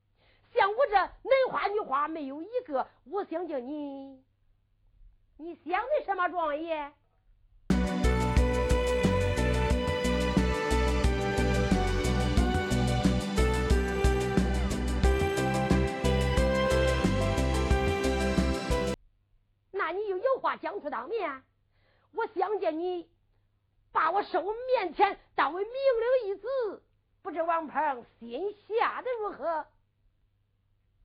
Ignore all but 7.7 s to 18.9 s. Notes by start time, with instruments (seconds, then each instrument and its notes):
Already playing: string machine F#3 B3 D4 B4 D5
7.70 analog synth bass B1, snare, closed hi-hat, shaker
7.87 closed hi-hat, shaker
8.04 analog synth bass B1, alto saxophone A4, digital synth lead A5, kick, closed hi-hat, shaker
8.20 closed hi-hat, shaker
8.37 analog synth bass B1, alto saxophone B4, digital synth lead B5, kick, closed hi-hat, shaker
8.54 shaker
8.70 analog synth bass B1, kick, closed hi-hat, shaker
8.87 closed hi-hat, shaker
9.03 analog synth bass F#1, snare, closed hi-hat, shaker
9.20 closed hi-hat, shaker
9.37 analog synth bass B1, alto saxophone A4, digital synth lead A5, closed hi-hat, shaker
9.53 closed hi-hat, shaker
9.70 analog synth bass B1, string machine G3, alto saxophone B4, digital synth lead B5, kick, closed hi-hat, shaker
9.87 closed hi-hat, mid tom
10.04 analog synth bass B1, closed hi-hat, shaker
10.20 closed hi-hat, shaker
10.37 analog synth bass B1, alto saxophone A4, digital synth lead A5, snare, closed hi-hat, shaker
10.54 closed hi-hat
10.71 analog synth bass B1, closed hi-hat, shaker
10.88 closed hi-hat, shaker
11.04 analog synth bass B1, alto saxophone G4, digital synth lead G5, kick, closed hi-hat, shaker
11.21 shaker
11.37 analog synth bass B1, closed hi-hat, shaker
11.54 closed hi-hat, shaker
11.71 analog synth bass F#1, alto saxophone F#4, digital synth lead F#5, snare, closed hi-hat, shaker
11.87 closed hi-hat, shaker
12.04 analog synth bass B1, closed hi-hat, shaker
12.20 closed hi-hat, shaker
12.37 analog synth bass B1, alto saxophone F#4, digital synth lead F#5, kick, closed hi-hat, shaker
12.54 closed hi-hat, mid tom
12.71 analog synth bass B1, closed hi-hat, shaker
12.88 closed hi-hat, shaker
13.04 analog synth bass B1, snare, closed hi-hat, shaker
13.20 closed hi-hat, shaker
13.37 analog synth bass B1, alto saxophone A4, digital synth lead A5, kick, closed hi-hat, shaker
13.54 closed hi-hat, shaker
13.70 analog synth bass B1, alto saxophone G4, digital synth lead G5, kick, closed hi-hat, shaker
13.88 shaker
14.04 analog synth bass B1, kick, closed hi-hat, shaker
14.20 closed hi-hat, shaker
14.37 analog synth bass B1, snare, closed hi-hat, shaker
14.54 closed hi-hat, shaker
14.70 analog synth bass B1, kick, closed hi-hat, shaker
14.88 closed hi-hat, shaker
15.03 analog synth bass C2, string machine G3 C4 E4 G4 E5, electric grand piano E4 G4 C5, alto saxophone G4, digital synth lead G5, kick, closed hi-hat, shaker
15.19 closed hi-hat, mid tom
15.37 analog synth bass C2, electric grand piano E4 G4 C5, closed hi-hat, shaker
15.54 electric grand piano E4 G4 C5, closed hi-hat, shaker
15.70 analog synth bass C2, electric grand piano E4 G4 C5, snare, closed hi-hat, shaker
15.87 closed hi-hat
16.04 analog synth bass C2, electric grand piano E4 G4 E5, alto saxophone B4, digital synth lead B5, closed hi-hat, shaker
16.21 closed hi-hat, shaker
16.37 analog synth bass C2, electric grand piano E4 G4 C5, alto saxophone C5, digital synth lead C6, kick, closed hi-hat, shaker
16.54 shaker
16.70 analog synth bass C2, electric grand piano E4 G4 A4, closed hi-hat, shaker
16.87 electric grand piano E4 G4 C5, closed hi-hat, shaker
17.04 analog synth bass G1, snare, closed hi-hat, shaker
17.21 electric grand piano E4 G4 E5, closed hi-hat, shaker
17.37 analog synth bass C2, closed hi-hat, shaker
17.54 electric grand piano E4 G4 A4, closed hi-hat, shaker
17.70 analog synth bass C2, electric grand piano E4 G4 C5, alto saxophone G4, digital synth lead G5, kick, closed hi-hat, shaker
17.87 closed hi-hat, mid tom
18.04 analog synth bass C2, electric grand piano E4 G4 C5, closed hi-hat, shaker
18.20 electric grand piano E4 G4 C5, closed hi-hat, shaker
18.37 analog synth bass C2, electric grand piano E4 G4 C5, snare, closed hi-hat, shaker
18.54 closed hi-hat, shaker
18.70 analog synth bass C2, electric grand piano E4 G4 E5, alto saxophone B4, digital synth lead B5, kick, closed hi-hat, shaker
18.87 closed hi-hat, shaker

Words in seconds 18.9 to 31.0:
那你就有话讲出当面。我想见你，把我收面前当为命令一子。不知王鹏心下的如何？